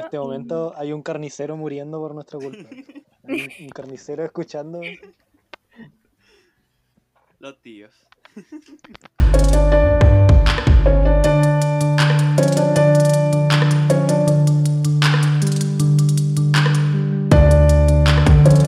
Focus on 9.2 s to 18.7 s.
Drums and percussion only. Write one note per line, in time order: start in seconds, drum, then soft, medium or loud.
9.34 closed hi-hat medium
9.39 closed hi-hat medium
9.44 closed hi-hat medium
9.48 closed hi-hat soft
9.53 closed hi-hat medium
10.01 kick loud
10.29 kick loud
10.48 clap loud
10.58 cross-stick loud
10.67 kick loud
11.24 closed hi-hat medium
11.43 closed hi-hat medium
11.62 closed hi-hat medium
11.81 closed hi-hat medium
12.00 clap loud
12.00 closed hi-hat medium
12.10 cross-stick medium
12.19 closed hi-hat medium
12.38 closed hi-hat medium
12.43 closed hi-hat medium
12.48 closed hi-hat medium
12.52 closed hi-hat soft
12.57 closed hi-hat medium
12.76 closed hi-hat medium
12.95 closed hi-hat medium
13.00 closed hi-hat medium
13.05 closed hi-hat medium
13.09 closed hi-hat medium
13.14 closed hi-hat medium
13.33 closed hi-hat medium
13.52 clap loud
13.52 closed hi-hat medium
13.62 cross-stick loud
13.71 closed hi-hat medium
13.90 closed hi-hat medium
14.09 closed hi-hat medium
14.28 closed hi-hat medium
14.47 closed hi-hat medium
14.66 closed hi-hat medium
14.85 closed hi-hat medium
15.04 clap loud
15.04 closed hi-hat medium
15.14 cross-stick medium
15.23 closed hi-hat medium
15.42 closed hi-hat medium
15.47 closed hi-hat medium
15.52 closed hi-hat soft
15.56 closed hi-hat soft
15.61 closed hi-hat medium
15.80 closed hi-hat medium
15.99 closed hi-hat medium
16.09 closed hi-hat soft
16.17 closed hi-hat medium
16.37 closed hi-hat medium
16.56 clap loud
16.56 closed hi-hat medium
16.66 cross-stick medium
16.75 closed hi-hat medium
17.31 kick loud
17.31 closed hi-hat medium
17.51 closed hi-hat medium
17.69 closed hi-hat medium
17.88 closed hi-hat medium
18.08 clap loud
18.08 closed hi-hat medium
18.18 cross-stick medium
18.26 kick loud
18.26 closed hi-hat medium
18.46 closed hi-hat medium
18.51 closed hi-hat medium
18.56 closed hi-hat medium
18.60 closed hi-hat soft